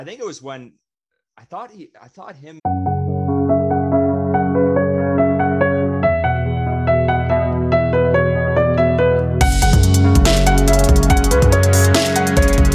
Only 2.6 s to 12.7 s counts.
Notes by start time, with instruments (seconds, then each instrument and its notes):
2.65 tine electric piano F#2, grand piano F#5
2.86 tine electric piano C#3, grand piano F#5
3.07 tine electric piano F#2
3.28 tine electric piano C#3
3.49 tine electric piano F#2, grand piano E5
3.70 tine electric piano C#3, grand piano F#5
3.91 tine electric piano C#3, grand piano E5
4.13 tine electric piano F#3
4.34 tine electric piano F#2, grand piano F#5
4.55 tine electric piano C#3, grand piano B4
4.76 tine electric piano F#2, grand piano C#5
4.97 tine electric piano C#3
5.18 tine electric piano F#2, grand piano E5
5.39 tine electric piano C#3, grand piano F#5
5.61 tine electric piano C#3, grand piano C#5
5.82 tine electric piano F#3
6.03 tine electric piano E2, grand piano E5
6.24 tine electric piano B2, grand piano F#5
6.45 tine electric piano E2
6.66 tine electric piano B2
6.87 tine electric piano E2, grand piano E5
7.08 tine electric piano B2, grand piano F#5
7.30 tine electric piano B2, grand piano E5
7.51 tine electric piano E3
7.72 tine electric piano E2, grand piano E5
7.93 tine electric piano B2, grand piano B4
8.14 tine electric piano E2, grand piano C#5
8.35 tine electric piano B2
8.56 tine electric piano E2, grand piano D5
8.77 tine electric piano B2, grand piano E5
8.98 tine electric piano B2, grand piano B4
9.20 tine electric piano E3
9.41 808-style bass F#1, tine electric piano F#2, analog synth pad F#3 G#3 C#4 G#4, grand piano F#5, kick, closed hi-hat, crash
9.52 closed hi-hat
9.62 808-style bass F#1, tine electric piano C#3, grand piano F#5, closed hi-hat
9.73 808-style bass F#2, kick, closed hi-hat
9.83 tine electric piano F#2, closed hi-hat
9.94 closed hi-hat
10.04 tine electric piano C#3
10.15 808-style bass F#1, kick, closed hi-hat
10.25 tine electric piano F#2, grand piano E5, snare, closed hi-hat
10.37 closed hi-hat
10.47 tine electric piano C#3, grand piano F#5, closed hi-hat
10.58 closed hi-hat
10.68 tine electric piano C#3, grand piano E5, closed hi-hat
10.73 closed hi-hat
10.79 closed hi-hat
10.84 closed hi-hat
10.89 808-style bass F#1, tine electric piano F#3, kick, closed hi-hat
10.96 closed hi-hat
11.03 closed hi-hat
11.10 808-style bass F#1, tine electric piano F#2, grand piano F#5, kick, closed hi-hat
11.17 closed hi-hat
11.24 closed hi-hat
11.31 808-style bass C#2, tine electric piano C#3, grand piano B4, closed hi-hat
11.42 808-style bass F#2, kick, closed hi-hat
11.52 tine electric piano F#2, grand piano C#5, closed hi-hat
11.63 closed hi-hat
11.73 tine electric piano C#3, open hi-hat
11.84 closed hi-hat
11.94 tine electric piano F#2, grand piano E5, snare, closed hi-hat
12.06 closed hi-hat
12.16 tine electric piano C#3, grand piano F#5, closed hi-hat
12.27 closed hi-hat
12.37 808-style bass F#1, tine electric piano C#3, grand piano C#5, kick, closed hi-hat
12.42 closed hi-hat
12.48 closed hi-hat
12.53 closed hi-hat
12.58 808-style bass F#1, tine electric piano F#3, kick, closed hi-hat
12.65 closed hi-hat